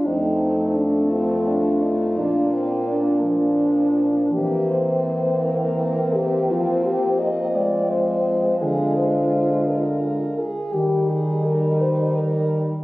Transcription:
<<
  \new Staff \with { instrumentName = "French horn" } { \time 12/8 \key bes \mixolydian \tempo 4. = 56 ees'4 d'8 f'1 r8 | g'8 c''4 bes'4 g'8 f'8 g'8 ees''8 d''8 c''4 | aes'8 c''4 bes'4 aes'8 g'8 aes'8 bes'8 c''8 bes'8 r8 | }
  \new Staff \with { instrumentName = "French horn" } { \time 12/8 \key bes \mixolydian c'4 r8 c'8 d'8 ees'8 d'8 c'8 d'8 d'4. | c'1. | f'2~ f'8 r8 ees'2. | }
  \new Staff \with { instrumentName = "French horn" } { \clef bass \time 12/8 \key bes \mixolydian a2. bes4. f4. | bes1~ bes8 aes4.~ | aes2~ aes8 r8 g2. | }
  \new Staff \with { instrumentName = "French horn" } { \clef bass \time 12/8 \key bes \mixolydian f,2. bes,2. | e2. f2. | d2~ d8 r8 ees2. | }
>>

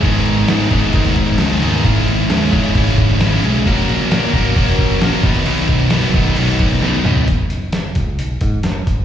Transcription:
<<
  \new Staff \with { instrumentName = "Distorted electric guitar" } { \time 4/4 \key b \major \tempo 4 = 132 <gis, dis gis b dis' gis'>4 <gis, dis gis b dis' gis'>8 <gis, dis gis b dis' gis'>8 <gis, dis gis b dis' gis'>4 <gis, dis gis b dis' gis'>8 <gis, dis gis b dis' gis'>8 | <gis, cis gis cis' e' gis'>4 <gis, cis gis cis' e' gis'>8 <gis, cis gis cis' e' gis'>8 <gis, cis gis cis' e' gis'>4 <gis, cis gis cis' e' gis'>8 <gis, cis gis cis' e' gis'>8 | <ais cis' fis' ais'>4 <ais cis' fis' ais'>8 <ais cis' fis' ais'>8 <ais cis' fis' ais'>4 <ais cis' fis' ais'>8 <b, dis fis b dis' b'>8 | <b, dis fis b dis' b'>4 <b, dis fis b dis' b'>8 <b, dis fis b dis' b'>8 <b, dis fis b dis' b'>4 <b, dis fis b dis' b'>8 <b, dis fis b dis' b'>8 |
r1 | }
  \new Staff \with { instrumentName = "Picked electric bass" } { \clef bass \time 4/4 \key b \major gis,,8 gis,,8 gis,8 fis,,8 dis,8 gis,,8 cis,8 dis,8 | gis,,8 gis,,8 dis,8 gis,,8 gis,,8 gis,,8 gis,,8 b,,8 | ais,,8 ais,,8 ais,8 gis,,8 e,,8 ais,,8 ais,,8 b,,8 | b,,8 b,,8 fis,,8 b,,8 b,,8 b,,8 b,,8 b,,8 |
fis,,8 fis,,8 fis,,8 cis,8 b,,8 gis,8 fis,8 fis,,8 | }
  \new DrumStaff \with { instrumentName = "Drums" } \drummode { \time 4/4 <cymc bd>8 cymc8 <cymc sn>8 <cymc bd>8 <cymc bd>8 <cymc bd>8 <cymc sn>16 sn16 cymc8 | <cymc bd>8 cymc8 <cymc sn>8 <cymc bd>8 <cymc bd>8 <cymc bd>8 <cymc sn>16 sn16 cymc8 | <cymc bd>8 cymc8 <cymc sn>8 <cymc bd>8 <cymc bd>8 <cymc bd>8 <cymc sn>8 <cymc bd>8 | cymc8 <cymc bd>8 <cymc sn>8 <cymc bd>8 cymc8 <cymc bd>8 sn8 toml16 tomfh16 |
<hho bd>8 hho8 <hho sn>8 <hho bd>8 hho8 <hho bd>8 <hho sn>8 <hho bd>8 | }
>>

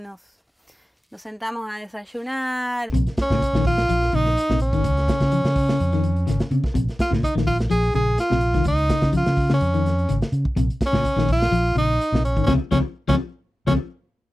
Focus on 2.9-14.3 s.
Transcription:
<<
  \new Staff \with { instrumentName = "Tenor saxophone" } { \time 4/4 \key bes \minor \tempo 4 = 126 r8 des'4 f'4 ees'4 des'8~ | des'2.~ des'8 r8 | r8 f'8 ees'8 f'8 aes'8 aes'8 f'4 | ees'4 f'8. des'4. r8. |
r8 des'4 f'4 ees'4 des'8 | des'16 r16 des'16 r8 des'16 r4 des'16 r4 r16 | }
  \new Staff \with { instrumentName = "Clean electric guitar" } { \clef bass \time 4/4 \key bes \minor c8 r16 des8 ees8 r16 f8 des8 r16 c8 ees16~ | ees16 r16 des8 f8 r16 des8 ees8 r16 des8 c8 | c8 r16 des8 ees8 r16 f8 des8 r16 c8 ees16~ | ees16 r16 des8 f8 r16 des8 ees8 r16 des8 r8 |
c8 r16 des8 ees8 r16 f8 des8 r16 c8 ees16 | <c des f>16 r16 <c des f>16 r8 <c des f>16 r4 <c des f>16 r4 r16 | }
  \new Staff \with { instrumentName = "Fingered electric bass" } { \clef bass \time 4/4 \key bes \minor bes,,16 r8 bes,16 r16 bes,,8. bes,,8 bes,,8 r16 bes,,8 aes,,16 | des,8 r16 des8 des8. f,4 aes,,16 r16 des16 r16 | bes,,16 r8 bes,16 r16 bes,,8. bes,,8 bes,,8 r16 bes,,8 c,16 | des,8 r16 des8 des8. f,4 aes,,16 r16 des16 r16 |
bes,,16 r8 bes,16 r16 bes,,8. bes,,8 bes,,8 r16 bes,,8 aes,,16 | des,16 r16 des,16 r8 des,16 r4 des,16 r4 r16 | }
  \new DrumStaff \with { instrumentName = "Drums" } \drummode { \time 4/4 <hh bd>16 <hh sn>16 <hh bd sn>16 <bd sn>16 <hh bd>16 sn16 <hho bd>16 <hh sn>16 hh16 <hh sn>16 hh16 sn16 hh16 sn16 hh16 <hh bd>16 | <hh bd>16 <hh sn>16 <hh bd sn>16 <hh bd sn>16 hh16 <hh sn>16 <hho bd>16 sn16 hh16 <hh sn>16 hh16 hh16 <hh sn>16 <hh sn>16 hh16 <bd sn>16 | <hh bd>16 <hh sn>16 <hh bd sn>16 <bd sn>16 <hh bd>16 sn16 <hho bd>16 <hh sn>16 hh16 hh16 hh8 <hh sn>16 sn16 hh16 <hh bd sn>16 | <hh bd>16 hh16 <hh bd sn>16 <hh bd sn>16 <hh bd>16 <hh sn>16 <hho bd>16 sn16 hh16 hh16 <hh sn>16 hh16 hh16 <hh sn>16 hh16 bd16 |
<hh bd>16 hh16 <hh bd sn>16 <bd sn>16 <hh bd>16 sn16 <hho bd>16 <hh sn>16 hh16 hh16 hh8 hh16 sn16 hh16 <hh bd>16 | <bd sn>8 <bd sn>8 r16 <bd sn>8. r8 <bd sn>8 r4 | }
>>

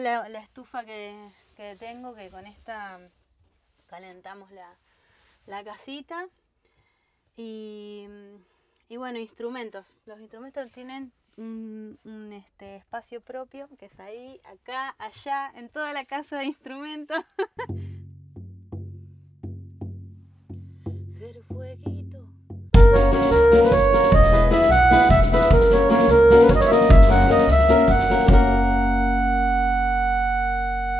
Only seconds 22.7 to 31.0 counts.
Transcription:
<<
  \new Staff \with { instrumentName = "Accordion" } { \time 7/8 \key fis \mixolydian \tempo 4 = 152 ais'8 cis''8 cis''8 ais'8. b'16 cis''4 | dis''4 e''8 fis''4 e''8 e''8 | ais'8 cis''8 cis''8 ais'8. b'16 cis''32 dis''32 cis''32 e''32 dis''8 | e''8 fis''8 dis''8 e''4 fis''4 |
fis''2.~ fis''8~ | fis''2.~ fis''8 | }
  \new Staff \with { instrumentName = "Nylon-string guitar" } { \time 7/8 \key fis \mixolydian r8 <ais cis' fis' ais'>8 <ais cis' fis' ais'>8 r8 <ais cis' fis' ais'>8 r8 <ais cis' fis' ais'>8 | r8 <b e' gis' b'>8 <b e' gis' b'>8 r8 <b e' gis' b'>8 r8 <b e' gis' b'>8 | r8 <ais cis' fis' ais'>8 <ais cis' fis' ais'>8 r8 <ais cis' fis' ais'>8 r8 <ais cis' fis' ais'>8 | r8 <ais cis' fis' ais'>8 <ais cis' fis' ais'>8 r8 <ais cis' fis' ais'>8 r8 <ais cis' fis' ais'>8 |
<ais cis' fis' ais'>2.~ <ais cis' fis' ais'>8~ | <ais cis' fis' ais'>2.~ <ais cis' fis' ais'>8 | }
  \new Staff \with { instrumentName = "Upright bass" } { \clef bass \time 7/8 \key fis \mixolydian fis,,4. cis,4 fis,,4 | e,,4. b,,4 e,,4 | fis,,4. cis,4 fis,,4 | fis,,4. cis,4 fis,,4 |
fis,,2.~ fis,,8~ | fis,,2.~ fis,,8 | }
  \new DrumStaff \with { instrumentName = "Drums" } \drummode { \time 7/8 bd8 sn8 sn16 sn16 sn8 sn16 sn16 <bd sn>8 sn16 sn16 | bd16 sn16 sn8 sn16 sn16 sn8 sn16 sn16 <bd sn>16 sn16 sn16 sn16 | bd16 sn16 sn8 sn16 sn16 sn8 sn16 sn16 <bd sn>16 sn16 sn16 sn16 | bd16 sn16 sn16 sn16 sn16 sn16 sn16 sn16 sn8 <bd sn>16 sn16 sn16 sn16 |
bd4. r4 r4 | r4. r4 r4 | }
>>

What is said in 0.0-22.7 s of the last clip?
es la, estufa que, que tengo, que con esta calentamos la, casita. Y, bueno, instrumentos. Los instrumentos tienen un, este, espacio propio, que es ahí, acá, allá, en toda la casa de instrumentos. Ser fueguito,